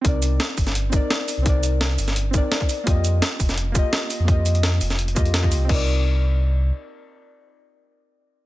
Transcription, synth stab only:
\new Staff \with { instrumentName = "Synth stab" } { \time 4/4 \key c \minor \tempo 4 = 170 <c' ees' bes' d''>2~ <c' ees' bes' d''>8 <c' ees' bes' d''>4. | <c' ees' bes' d''>2~ <c' ees' bes' d''>8 <c' ees' bes' d''>4. | <bes f' g' ees''>2~ <bes f' g' ees''>8 <bes f' g' ees''>4. | <bes f' g' ees''>2~ <bes f' g' ees''>8 <bes f' g' ees''>16 r8 <bes f' g' ees''>8. |
<c' ees' bes' d''>1~ | <c' ees' bes' d''>1 | }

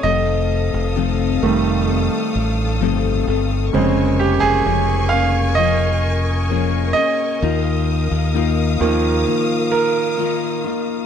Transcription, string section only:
\new Staff \with { instrumentName = "String section" } { \time 4/4 \key ees \mixolydian \tempo 4 = 65 << { <f'' ees'''>1 | <aes'' des'''>1 | <f'' ees'''>1 | } \\ { a'1 | bes'1~ | bes'1 | } >> }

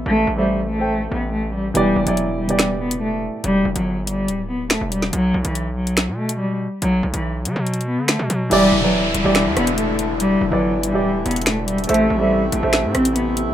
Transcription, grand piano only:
\new Staff \with { instrumentName = "Grand piano" } { \time 4/4 \key e \minor \tempo 4 = 142 r8. <a a' c'' e''>4 <a a' c'' g''>4.~ <a a' c'' g''>16 r8 | <e b g' d''>8. <e b e' d''>4 <e b g' d''>4.~ <e b g' d''>16 r8 | r1 | r1 |
r1 | <e e' g' d''>8. <e e' b' d''>4 <e e' g' d''>4.~ <e e' g' d''>16 r8 | r8. <e e' b' d''>4 <e e' g' d''>4.~ <e e' g' d''>16 r8 | <a a' c'' e''>8. <a a' c'' e''>4 <a a' c'' e''>4.~ <a a' c'' e''>16 r8 | }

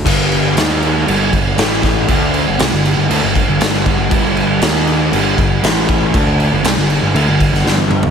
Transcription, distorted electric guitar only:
\new Staff \with { instrumentName = "Distorted electric guitar" } { \clef bass \time 4/4 \key g \minor \tempo 4 = 119 <g, d g>4 <ees bes ees'>4 <g, d g>8 <g, d>8 <a, e a>4 | <d a d'>8. <g, d>16 <c g>16 <g, d>8 <g, d>16 <d a>16 <g, d>8 <g, d>16 <g, d g>8. <g, d>16 | <g, d g>4 <ees bes ees'>4 <g, d g>8 <g, d>8 <a, e a>4 | <d a d'>8. <g, d>16 <c g>16 <g, d>8 <g, d>16 <d a>16 <g, d>8 <g, d>16 <g, d g>8. <g, d>16 | }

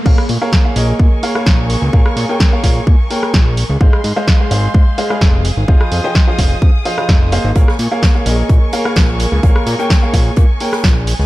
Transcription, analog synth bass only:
\new Staff \with { instrumentName = "Analog synth bass" } { \clef bass \time 4/4 \key bes \minor \tempo 4 = 128 bes,,16 r16 bes,16 r8. bes,,16 r16 bes,16 r8. bes,,8. des,16 | bes,,16 r16 bes,16 r8. bes,,16 r16 bes,16 r8. bes,,8. des,16 | aes,,16 r16 aes,16 r8. aes,,16 r16 aes,16 r8. f,,8. aes,,16 | f,,16 r16 f,16 r8. f,,16 r16 f,16 r8. f,,8. aes,,16 |
bes,,16 r16 bes,16 r8. bes,,16 r16 bes,16 r8. bes,,8. des,16 | bes,,16 r16 bes,16 r8. bes,,16 r16 bes,16 r8. bes,,8. des,16 | }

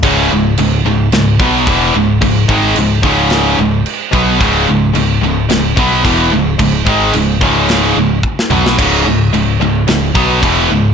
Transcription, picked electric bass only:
\new Staff \with { instrumentName = "Picked electric bass" } { \clef bass \time 4/4 \key cis \minor \tempo 4 = 110 cis,,8 cis,,8 cis,,8 cis,,8 cis,,8 b,,8 e,,8 cis,,8 | cis,,8 gis,,8 cis,,8 cis,,4 cis,,8 r8 b,,8 | cis,,8 cis,,8 cis,,8 cis,,8 cis,,8 b,,8 e,,8 cis,,8 | cis,,8 gis,,8 cis,,8 cis,,4 cis,,8 r8 b,,8 |
cis,,8 cis,,8 cis,,8 cis,,8 cis,,8 b,,8 e,,8 cis,,8 | }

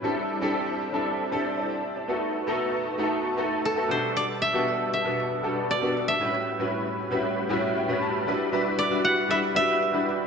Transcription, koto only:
\new Staff \with { instrumentName = "Koto" } { \time 4/4 \key e \minor \tempo 4 = 116 r1 | r2. a'8 c''8 | d''8 e''4 e''4 r8 d''8. e''16~ | e''2. r4 |
r4 d''8 fis''8 e''8 e''4. | }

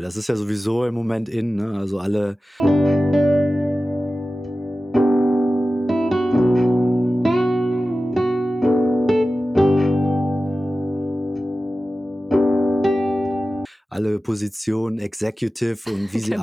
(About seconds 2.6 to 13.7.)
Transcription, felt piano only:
<<
  \new Staff \with { instrumentName = "Felt piano" } { \time 4/4 \key g \lydian \tempo 4 = 65 <b d' g'>2 r8 <b d' g'>4. | <b d' fis'>2 r8 <b d' a'>4 <b d' g'>8~ | <b d' g'>4. r4 <b d' g'>4. | }
  \new Staff \with { instrumentName = "Felt piano" } { \clef bass \time 4/4 \key g \lydian <g, d>1 | <b, fis>2.~ <b, fis>8 <g, d>8~ | <g, d>2.~ <g, d>8 r8 | }
>>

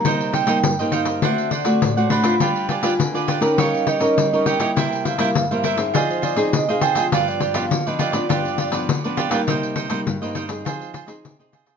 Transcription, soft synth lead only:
\new Staff \with { instrumentName = "Soft synth lead" } { \time 4/4 \key c \minor \tempo 4 = 102 bes''8 g''4 f''8 e''8 d''4 b''8~ | b''8 aes''4 g''8 f''8 ees''4 g''8~ | g''8 f''4 e''8 d''16 c''16 d''8 ees''16 f''16 g''8 | f''16 d''8 f''8 ees''8 d''4. r8. |
r1 | }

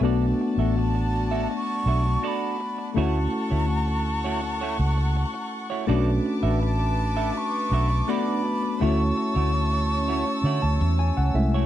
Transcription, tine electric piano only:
\new Staff \with { instrumentName = "Tine electric piano" } { \time 4/4 \key b \minor \tempo 4 = 82 << { r1 | r1 | r1 | r2 r8 a''8 gis''16 fis''16 e''8 | } \\ { <a b d' fis'>1 | <a cis' e' fis'>1 | <a cis' d' fis'>2. <a b d' fis'>4 | <a cis' e' fis'>2.~ <a cis' e' fis'>8 <gis a cis' e'>8 | } >> }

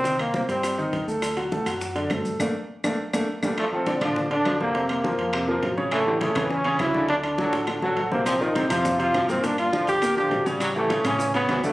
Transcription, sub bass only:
\new Staff \with { instrumentName = "Sub bass" } { \clef bass \time 4/4 \key d \phrygian \tempo 4 = 205 c,4. g,4. d,4~ | d,4. fis,4. g,4 | g,,8 r4 g,,8 r8 g,,8 r8 g,,8 | r4. a,,4. f,,4~ |
f,,4. f,4. a,,4~ | a,,4. e,4. d,4~ | d,4. a,,4 a,,8 bes,,4~ | bes,,4. f,4. g,4~ |
g,4. d,4 bes,,8 a,,4~ | a,,4. a,4. d,4 | }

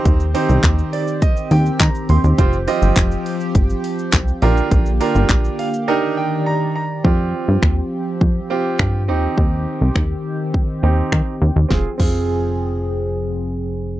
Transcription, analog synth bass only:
\new Staff \with { instrumentName = "Analog synth bass" } { \clef bass \time 4/4 \key f \dorian \tempo 4 = 103 ees,8. c,16 ees,8 r4 ees,8 ees16 r16 ees,16 ees,16 | f,,8. g,,16 f,,8 r8 g,,8 r8 c,8 bes,,8 | bes,,8. g,,16 bes,,8 r2 r8 | f,8. g,16 ees,8 r8 f,8 r8 g,8 ees,8 |
ees,8. c,16 ees,8 r4 ees,8 ees16 r16 ees,16 ees,16 | f,,16 r16 f,,2.~ f,,8 | }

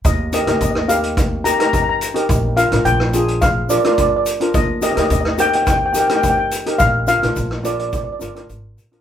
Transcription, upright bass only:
\new Staff \with { instrumentName = "Upright bass" } { \clef bass \time 4/4 \key ees \major \tempo 4 = 106 ees,8. ees,16 ees,2 r4 | bes,,8. bes,,16 bes,,2 r4 | ees,8. ees,16 ees,2 r4 | bes,,8. bes,,16 bes,,4. g,,8 aes,,8 bes,,8 | }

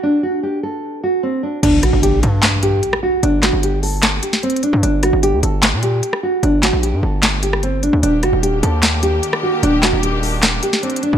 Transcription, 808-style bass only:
\new Staff \with { instrumentName = "808-style bass" } { \clef bass \time 4/4 \key ees \lydian \tempo 4 = 150 r1 | g,,8 a,,16 g,,8. g,4. r4 | g,,8. g,,4.~ g,,16 r4 r16 g,16 | g,,8. g,,8 d,16 g,,8. bes,8. r4 |
g,,8. bes,,8 g,16 g,,2~ g,,16 d,16 | ees,,8 fis,,16 ees,,8. ees,4. r4 | ees,,8. ees,,4.~ ees,,16 r4 r16 ees,16 | }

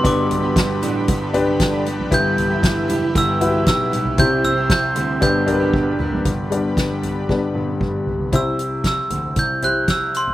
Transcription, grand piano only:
\new Staff \with { instrumentName = "Grand piano" } { \clef bass \time 4/4 \key g \major \tempo 4 = 116 g,,4. a,,8 g,,2 | g,,4. fis,,8 g,,4 b,,8 b,,8 | c,4. d,8 g,,2 | g,,4 g,,4. g,,4. |
c,4~ c,16 r16 d,8 c,2 | }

